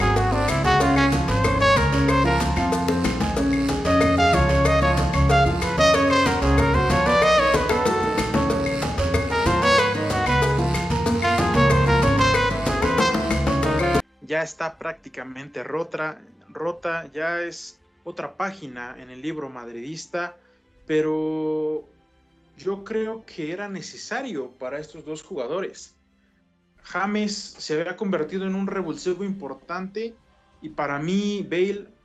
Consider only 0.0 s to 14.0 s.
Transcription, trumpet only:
0.01 0.18 G#4 loud
0.17 0.34 F#4 medium
0.33 0.51 D4 medium
0.49 0.64 E4 medium
0.65 0.83 F#4 loud
0.81 0.96 F4 loud
0.97 1.06 C#4 loud
1.29 1.59 C5 medium
1.60 1.79 C#5 loud
1.77 2.11 A#4 medium
2.09 2.25 C5 loud
2.25 2.40 A#4 loud
3.86 4.16 D#5 loud
4.18 4.35 F5 loud
4.34 4.68 C#5 medium
4.67 4.82 D#5 loud
4.82 4.92 C#5 medium
5.30 5.45 F5 loud
5.47 5.63 G#4 medium
5.62 5.78 B4 medium
5.79 5.96 D#5 loud
5.95 6.10 C#5 loud
6.10 6.28 C5 loud
6.27 6.42 A#4 medium
6.42 6.61 G#4 medium
6.59 6.76 A#4 loud
6.75 6.92 C5 loud
6.91 7.08 C#5 medium
7.07 7.25 D5 loud
7.23 7.41 D#5 loud
7.39 7.57 C#5 loud
7.56 7.72 B4 medium
7.71 8.51 A4 loud
9.31 9.48 A#4 loud
9.47 9.64 C5 loud
9.62 9.80 C#5 loud
9.79 9.94 B4 loud
9.95 10.11 D#4 soft
10.11 10.26 F#4 loud
10.27 10.57 B4 loud
11.23 11.40 F4 loud
11.39 11.55 G#4 medium
11.55 11.73 C#5 loud
11.72 11.87 C5 loud
11.87 12.05 A#4 loud
12.03 12.18 C#5 medium
12.19 12.37 C5 loud
12.35 12.51 B4 loud
12.52 12.68 E4 medium
12.68 12.85 G#4 medium
12.84 12.99 B4 medium
13.00 13.09 C5 loud
13.64 13.79 D#4 medium
13.81 14.00 F4 medium

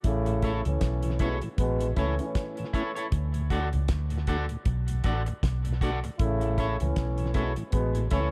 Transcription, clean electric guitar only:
0.43 0.60 E4 medium
0.43 0.60 A4 medium
0.43 0.61 C#5 medium
1.20 1.37 E4 medium
1.20 1.37 A4 medium
1.20 1.38 C#5 medium
1.97 2.13 E4 medium
1.97 2.14 A4 medium
1.97 2.14 C#5 loud
2.73 2.90 E4 medium
2.73 2.91 A4 medium
2.73 2.91 C#5 loud
2.95 3.06 E4 medium
2.95 3.06 A4 medium
2.95 3.05 C#5 medium
3.51 3.67 F#4 medium
3.51 3.68 A4 medium
3.51 3.68 D5 medium
4.28 4.44 F#4 medium
4.28 4.44 A4 medium
4.28 4.45 D5 loud
5.04 5.21 F#4 medium
5.04 5.21 A4 medium
5.04 5.22 D5 loud
5.26 muted clean electric guitar stroke soft
5.81 5.98 F#4 medium
5.81 5.98 A4 medium
5.81 5.99 D5 loud
6.04 muted clean electric guitar stroke medium
6.58 6.75 E4 medium
6.58 6.75 A4 medium
6.58 6.76 C#5 loud
7.34 7.51 E4 medium
7.34 7.52 A4 medium
7.34 7.52 C#5 medium
8.11 8.28 E4 medium
8.11 8.28 A4 medium
8.11 8.29 C#5 medium

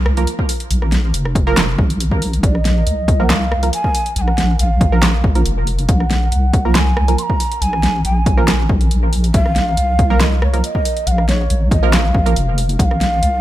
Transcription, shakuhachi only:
2.44 2.58 D5 loud
2.58 3.25 D#5 loud
3.23 3.32 F#5 medium
3.30 3.73 F5 loud
3.74 4.13 G#5 loud
4.17 4.22 G#5 loud
4.21 4.57 F#5 loud
4.60 5.20 F5 loud
5.89 6.64 F#5 loud
6.69 6.77 A#5 medium
6.75 7.20 G#5 loud
7.18 7.24 C6 loud
7.23 7.63 A#5 loud
7.62 8.04 G#5 loud
8.05 8.17 G5 loud
8.17 8.66 G#5 loud
9.34 9.46 E5 loud
9.46 10.22 F5 loud
10.21 10.42 D#5 loud
10.43 10.62 C#5 medium
10.64 11.09 D#5 loud
11.07 11.12 F#5 loud
11.11 11.28 F5 loud
11.29 11.69 C#5 medium
11.72 11.95 D#5 loud
11.94 12.58 F5 loud
12.79 12.85 F#5 loud
12.84 13.40 F5 loud

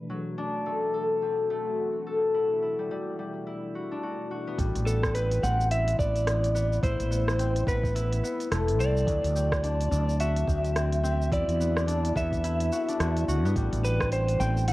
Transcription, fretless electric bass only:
4.59 4.73 A1 loud
4.75 5.40 A1 medium
5.43 5.96 A1 loud
5.99 6.80 A1 medium
6.83 6.97 A1 loud
7.00 7.64 A1 medium
7.67 8.20 A1 medium
8.51 8.79 E1 medium
8.79 9.04 C2 medium
9.07 9.21 D2 loud
9.24 9.89 D2 medium
9.91 10.45 D2 loud
10.48 11.29 D2 medium
11.32 11.46 E2 loud
11.48 12.13 E2 medium
12.16 12.69 E2 loud
13.00 13.24 E2 medium
13.28 13.45 D2 medium
13.45 13.54 G2 loud
13.56 13.70 A1 loud
13.72 14.37 A1 medium
14.40 14.72 A1 loud

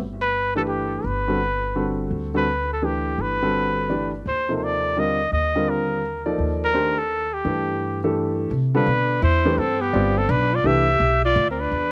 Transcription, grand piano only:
0.55 1.02 E3 medium
0.55 1.01 A3 medium
0.55 1.01 D4 medium
0.55 1.02 G4 medium
0.55 1.02 B4 medium
1.28 1.39 D3 medium
1.28 1.39 G3 soft
1.28 1.39 C4 soft
1.28 1.39 F#4 medium
1.28 1.39 A4 medium
1.75 2.30 D3 soft
1.75 2.30 G3 soft
1.75 2.30 C4 soft
1.75 2.30 F#4 soft
1.75 2.30 A4 medium
2.34 2.45 D3 medium
2.34 2.46 G3 soft
2.34 2.46 C4 medium
2.34 2.46 F#4 soft
2.34 2.46 A4 medium
2.82 3.37 E3 soft
2.82 3.37 A3 soft
2.82 3.37 D4 soft
2.82 3.37 G4 soft
2.82 3.37 B4 soft
3.42 3.87 D3 medium
3.42 3.87 G3 soft
3.42 3.87 C4 medium
3.42 3.88 F#4 medium
3.42 3.88 A4 medium
3.89 4.10 E3 soft
3.89 4.10 A3 soft
3.89 4.10 D4 soft
3.89 4.10 G4 soft
3.89 4.10 D5 soft
4.49 4.94 C3 soft
4.49 4.94 F3 soft
4.49 4.94 A#3 soft
4.49 4.94 D#4 soft
4.49 4.94 A4 soft
4.97 5.17 D3 soft
4.97 5.17 G3 soft
4.97 5.17 C4 soft
4.97 5.18 F4 soft
4.97 5.18 A#4 medium
5.55 6.01 D3 medium
5.55 6.01 G3 medium
5.55 6.01 C4 medium
5.55 6.01 F4 medium
5.55 6.01 A#4 medium
6.26 6.71 F3 medium
6.26 6.71 A#3 medium
6.26 6.72 D#4 medium
6.26 6.71 A4 medium
6.26 6.72 D5 medium
6.73 6.95 D#3 medium
6.73 6.95 A3 soft
6.73 6.95 D4 medium
6.73 6.95 G4 medium
6.73 6.95 C5 medium
7.44 7.99 E3 soft
7.44 7.99 A3 soft
7.44 7.99 D4 soft
7.44 7.99 G4 soft
7.44 7.99 B4 medium
8.04 8.49 E3 medium
8.04 8.49 A3 medium
8.04 8.49 D4 medium
8.04 8.49 G4 medium
8.04 8.50 A4 medium
8.74 8.86 D3 medium
8.74 8.86 G3 medium
8.74 8.86 C4 medium
8.74 8.86 F4 medium
8.74 8.86 A4 medium
9.45 9.57 E3 medium
9.45 9.57 A3 medium
9.45 9.57 D4 medium
9.45 9.57 G4 medium
9.45 9.57 B4 medium
9.93 10.15 G3 medium
9.93 10.15 C4 medium
9.93 10.15 F4 medium
9.93 10.15 B4 medium
9.93 10.15 D5 medium
10.64 10.86 E3 medium
10.64 10.85 A3 medium
10.64 10.86 D4 medium
10.64 10.86 G4 medium
10.64 10.86 B4 medium

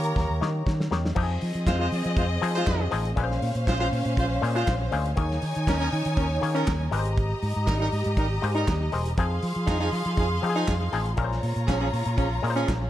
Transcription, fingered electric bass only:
0.00 0.12 D#3 medium
0.16 0.27 D#2 loud
0.30 0.39 D#2 loud
0.42 0.61 D#3 loud
0.67 0.87 D#3 loud
0.91 1.11 E2 medium
1.17 1.36 F2 loud
1.42 1.53 F3 loud
1.55 1.64 F3 medium
1.67 1.87 F2 medium
1.92 2.02 F3 loud
2.06 2.15 F3 loud
2.17 2.37 F2 medium
2.42 2.62 F3 loud
2.67 2.87 F2 loud
2.93 3.12 A1 loud
3.17 3.37 A#1 loud
3.42 3.53 A#2 loud
3.55 3.64 A#2 medium
3.68 3.87 A#1 loud
3.92 4.03 A#2 loud
4.05 4.15 A#2 medium
4.17 4.37 A#1 loud
4.43 4.62 A#2 loud
4.68 4.88 A#1 medium
4.92 5.12 D2 loud
5.18 5.37 D#2 loud
5.42 5.53 D#3 loud
5.56 5.65 D#3 loud
5.67 5.87 D#2 loud
5.93 6.03 D#3 loud
6.06 6.15 D#3 loud
6.17 6.37 D#2 loud
6.42 6.62 D#3 loud
6.68 6.88 D#2 loud
6.92 7.32 G#1 loud
7.43 7.53 G#2 loud
7.56 7.66 G#2 loud
7.68 7.88 G#1 loud
7.93 8.03 G#2 loud
8.06 8.15 G#2 loud
8.17 8.37 G#1 loud
8.43 8.63 G#2 loud
8.68 8.88 D#2 medium
8.93 9.13 E1 medium
9.18 9.38 F2 loud
9.43 9.54 F3 loud
9.56 9.66 F3 medium
9.68 9.88 F2 loud
9.92 10.03 F3 loud
10.06 10.15 F3 loud
10.18 10.38 F2 loud
10.43 10.63 F3 loud
10.68 10.88 F2 loud
10.93 11.13 A1 medium
11.18 11.38 A#1 loud
11.43 11.54 A#2 loud
11.56 11.66 A#2 loud
11.68 11.88 A#1 loud
11.93 12.04 A#2 medium
12.06 12.16 A#2 loud
12.18 12.38 A#1 loud
12.43 12.63 A#2 loud
12.69 12.88 A#1 medium

